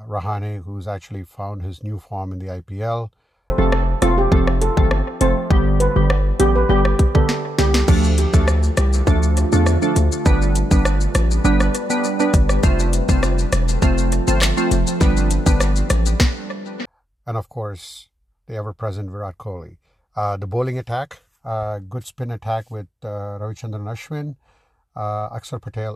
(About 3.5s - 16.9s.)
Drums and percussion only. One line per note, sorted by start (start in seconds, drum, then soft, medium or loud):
3.72 cross-stick loud
4.02 cross-stick medium
4.02 closed hi-hat medium
4.32 kick medium
4.47 cross-stick medium
4.62 closed hi-hat medium
4.77 kick medium
4.91 cross-stick medium
5.21 closed hi-hat medium
5.50 kick loud
5.80 closed hi-hat medium
6.10 cross-stick loud
6.40 closed hi-hat medium
6.85 cross-stick medium
6.99 kick medium
6.99 closed hi-hat medium
7.15 kick medium
7.29 snare medium
7.59 snare medium
7.59 closed hi-hat medium
7.74 snare medium
7.88 kick loud
7.88 crash medium
7.88 shaker medium
8.04 shaker medium
8.18 closed hi-hat medium
8.18 shaker medium
8.34 kick medium
8.34 shaker medium
8.48 cross-stick loud
8.48 shaker medium
8.63 shaker medium
8.77 cross-stick loud
8.77 closed hi-hat medium
8.77 shaker medium
8.93 shaker medium
9.07 kick medium
9.07 shaker medium
9.23 shaker medium
9.37 closed hi-hat medium
9.37 shaker soft
9.52 shaker medium
9.66 cross-stick medium
9.66 shaker medium
9.82 shaker medium
9.96 closed hi-hat medium
9.96 shaker medium
10.12 shaker medium
10.26 kick loud
10.26 shaker medium
10.42 shaker medium
10.55 closed hi-hat medium
10.55 shaker medium
10.71 kick medium
10.71 shaker medium
10.85 cross-stick loud
10.85 shaker medium
11.01 shaker medium
11.15 cross-stick loud
11.15 closed hi-hat medium
11.15 shaker medium
11.31 shaker medium
11.45 shaker medium
11.60 cross-stick medium
11.60 shaker medium
11.75 closed hi-hat medium
11.75 shaker soft
11.90 shaker medium
12.04 shaker medium
12.20 shaker medium
12.34 kick medium
12.34 closed hi-hat medium
12.34 shaker medium
12.49 cross-stick medium
12.49 shaker medium
12.63 kick loud
12.63 shaker medium
12.63 maracas medium
12.79 shaker medium
12.79 maracas medium
12.93 closed hi-hat medium
12.93 shaker medium
12.93 maracas soft
13.09 kick medium
13.09 shaker medium
13.09 maracas medium
13.23 cross-stick loud
13.23 maracas medium
13.23 shaker medium
13.38 shaker medium
13.38 maracas medium
13.52 cross-stick loud
13.52 closed hi-hat medium
13.52 shaker medium
13.52 maracas soft
13.68 maracas medium
13.68 shaker medium
13.82 kick medium
13.82 shaker medium
13.82 maracas medium
13.98 shaker medium
13.98 maracas medium
14.12 closed hi-hat medium
14.12 shaker soft
14.28 maracas medium
14.28 shaker medium
14.42 cross-stick medium
14.42 clap medium
14.42 maracas medium
14.42 shaker medium
14.57 shaker medium
14.57 maracas medium
14.71 closed hi-hat medium
14.71 shaker medium
14.71 maracas medium
14.87 maracas medium
14.87 shaker medium
15.01 kick loud
15.01 maracas medium
15.01 shaker medium
15.17 shaker medium
15.17 maracas medium
15.31 closed hi-hat medium
15.31 shaker soft
15.31 maracas medium
15.46 kick medium
15.46 maracas medium
15.46 shaker medium
15.60 cross-stick loud
15.60 maracas medium
15.60 shaker medium
15.76 shaker medium
15.76 maracas medium
15.90 cross-stick loud
15.90 closed hi-hat medium
15.90 maracas soft
15.90 shaker medium
16.06 maracas medium
16.06 shaker medium
16.20 kick loud
16.20 snare medium